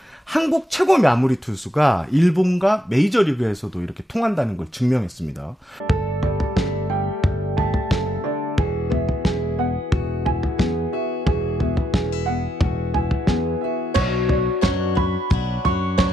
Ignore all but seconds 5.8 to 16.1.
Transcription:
Already playing: steel-string acoustic guitar A3, upright piano D5 A5
5.89 fingered electric bass G1, upright piano A4, steel-string acoustic guitar A4, kick, floor tom
6.23 steel-string acoustic guitar G3, upright piano D5, floor tom
6.40 floor tom
6.56 fingered electric bass G1, steel-string acoustic guitar A3, upright piano A4, kick, snare
6.90 steel-string acoustic guitar G3, upright piano G5
7.24 fingered electric bass G1, kick, floor tom
7.57 steel-string acoustic guitar A3, upright piano A5, floor tom
7.74 floor tom
7.91 fingered electric bass F#1, steel-string acoustic guitar C#3, upright piano A4, kick, snare
8.24 steel-string acoustic guitar D3, upright piano D5
8.58 fingered electric bass E1, steel-string acoustic guitar E3 F#4, upright piano G#4, kick, floor tom
8.90 steel-string acoustic guitar B3, upright piano E5, floor tom
9.09 floor tom
9.25 fingered electric bass E1, steel-string acoustic guitar E4, upright piano G#4, kick, snare
9.58 steel-string acoustic guitar B3, upright piano F#5
9.92 fingered electric bass E1, steel-string acoustic guitar F#4, kick, floor tom
10.25 steel-string acoustic guitar E4, upright piano G#5, floor tom
10.43 floor tom
10.58 fingered electric bass E2, steel-string acoustic guitar B3, upright piano G#4, kick, snare
10.92 steel-string acoustic guitar F#4, upright piano E5
11.26 fingered electric bass E1, steel-string acoustic guitar E3 F#4, upright piano G#4, kick, floor tom
11.60 steel-string acoustic guitar B3, upright piano E5, floor tom
11.77 floor tom
11.94 fingered electric bass E1, steel-string acoustic guitar C#4, upright piano G#4, kick, snare
12.12 steel-string acoustic guitar E4
12.26 steel-string acoustic guitar B3, upright piano F#5
12.61 fingered electric bass E1, steel-string acoustic guitar F#4, kick, floor tom
12.94 steel-string acoustic guitar E4, upright piano G#5, floor tom
13.11 floor tom
13.27 fingered electric bass E2, steel-string acoustic guitar B3, upright piano G#4, kick, snare
13.61 steel-string acoustic guitar F#4, upright piano E5
13.94 fingered electric bass B1, steel-string acoustic guitar B2 F#3 D4 F#4, upright piano C#5, kick, floor tom, crash
14.29 upright piano D5, floor tom
14.61 fingered electric bass F#2, steel-string acoustic guitar B2 F#3 D4 F#4, upright piano C#5, kick, snare, floor tom
14.95 steel-string acoustic guitar D4 F#4, upright piano B5, floor tom
15.30 fingered electric bass B1, steel-string acoustic guitar F#3 D4 F#4, kick, floor tom
15.65 fingered electric bass F#2, steel-string acoustic guitar C#4 D4 F#4, upright piano C#6, floor tom
15.98 steel-string acoustic guitar B2 F#3 D4 F#4, upright piano C#5, kick, snare, floor tom

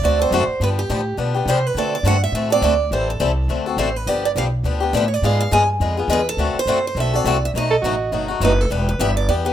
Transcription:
0.01 upright bass D2, steel-string acoustic guitar D3 A3 C4 F#4 A4 D5
0.19 steel-string acoustic guitar C4 F#4 A4 C5
0.31 upright bass F#2, steel-string acoustic guitar D3 A3 C4 F#4 A4
0.47 muted upright bass stroke
0.60 upright bass G2, steel-string acoustic guitar D3 F3 B3 D4 G4 B4
0.79 steel-string acoustic guitar G4
0.90 upright bass A2, steel-string acoustic guitar D3 F3 B3 D4 G4
1.17 upright bass B2, steel-string acoustic guitar D3 F3 B3 D4 G4
1.34 steel-string acoustic guitar B3 D4 G4
1.46 upright bass C3, steel-string acoustic guitar D3 F3 B3 D4 G4
1.50 steel-string acoustic guitar C5
1.67 steel-string acoustic guitar B4
1.75 upright bass D3, steel-string acoustic guitar D3 A3 C4 F#4 A4 D5
1.95 steel-string acoustic guitar D5
2.03 upright bass G2, steel-string acoustic guitar D3 A3 C4 F#4 A4
2.07 steel-string acoustic guitar F#5
2.24 steel-string acoustic guitar E5
2.32 upright bass A2, steel-string acoustic guitar D3 A3 C4 F#4 A4 E5
2.50 steel-string acoustic guitar C4 F#4 A4 D5
2.61 upright bass D2, steel-string acoustic guitar D3 A3 C4 F#4 A4
2.91 upright bass A1, steel-string acoustic guitar E3 G3 C4 E4 A4 C5
3.10 steel-string acoustic guitar A4
3.20 upright bass C2, steel-string acoustic guitar E3 G3 C4 E4 A4
3.48 upright bass D2, steel-string acoustic guitar D3 A3 C4 F#4 A4
3.66 steel-string acoustic guitar C4 F#4 A4
3.77 upright bass A1, steel-string acoustic guitar D3 A3 C4 F#4 A4 C5
3.96 steel-string acoustic guitar B4
4.07 upright bass G1, steel-string acoustic guitar D3 F3 B3 D4 G4 D5
4.25 steel-string acoustic guitar D5
4.35 upright bass B1, steel-string acoustic guitar D3 F3 B3 D4 G4 F5
4.63 upright bass D2, steel-string acoustic guitar D3 F3 B3 D4 G4
4.80 steel-string acoustic guitar B3 D4 G4
4.93 upright bass A2, steel-string acoustic guitar D3 F3 B3 D4 G4
4.97 steel-string acoustic guitar E5
5.08 steel-string acoustic guitar C#5
5.14 steel-string acoustic guitar D5
5.22 upright bass G#2, steel-string acoustic guitar D3 G#3 B3 F4 G#4 F5
5.41 steel-string acoustic guitar F5
5.51 upright bass G2, steel-string acoustic guitar D3 G#3 B3 F4 G#4 G#5
5.80 upright bass F2, steel-string acoustic guitar D3 G#3 B3 F4 G#4
5.97 steel-string acoustic guitar B3 F4 G#4
6.08 upright bass E2, steel-string acoustic guitar D3 G#3 B3 F4 G#4
6.13 steel-string acoustic guitar B4
6.29 steel-string acoustic guitar A4
6.37 upright bass D2, steel-string acoustic guitar D3 A3 C4 F#4 A4
6.55 muted upright bass stroke
6.59 steel-string acoustic guitar C5
6.66 upright bass F#2, steel-string acoustic guitar D3 A3 C4 F#4 A4
6.87 steel-string acoustic guitar C5
6.95 upright bass B1, steel-string acoustic guitar D3 A3 C4 F#4 A4
7.00 steel-string acoustic guitar E5
7.14 steel-string acoustic guitar C4 F#4 A4 D5
7.24 upright bass C2, steel-string acoustic guitar D3 A3 C4 F#4 A4
7.45 steel-string acoustic guitar E5
7.54 upright bass B1, steel-string acoustic guitar B2 F#3 A3 D#4 F#4 B4 D#5
7.70 soprano saxophone A4
7.82 upright bass A1, steel-string acoustic guitar B2 F#3 A3 D#4 F#4 B4, soprano saxophone F#4
8.12 upright bass G1, steel-string acoustic guitar B2 F#3 A3 D#4 F#4 B4, soprano saxophone D#4
8.28 steel-string acoustic guitar A3 D#4 F#4
8.40 upright bass F#1, steel-string acoustic guitar B2 F#3 A3 D#4 F#4 B4
8.45 steel-string acoustic guitar B4
8.61 steel-string acoustic guitar A4
8.70 upright bass E1, steel-string acoustic guitar E3 G3 B3 D4 E4 G4 B4
8.89 steel-string acoustic guitar B4
8.99 upright bass G1, steel-string acoustic guitar E3 G3 B3 D4 E4 G4 B4 E5
9.17 steel-string acoustic guitar D5
9.28 upright bass E2, steel-string acoustic guitar E3 G3 B3 D4 E4 G4 B4 D5
9.45 steel-string acoustic guitar B3 D4 G4 B4

